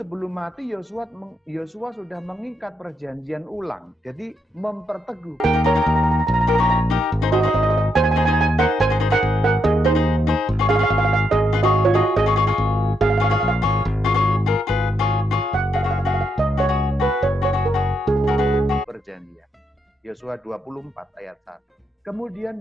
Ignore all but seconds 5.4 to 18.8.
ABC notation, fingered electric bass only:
X:1
M:4/4
L:1/8
Q:1/4=143
K:F#
V:1 name="Fingered electric bass" clef=bass
D,,2 D,,2 A,,,4 | G,,,2 G,,,2 D,,4 | G,,,2 G,,,2 D,,4 | G,,,2 G,,,2 G,,,4 |
G,,,2 G,,,2 G,,,2 A,,, G,,, | G,,,4 G,,,4 | F,,,4 C,,4 | F,,,4 C,,4 |]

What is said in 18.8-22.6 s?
perjanjian. Yosua 24 ayat 1. Kemudian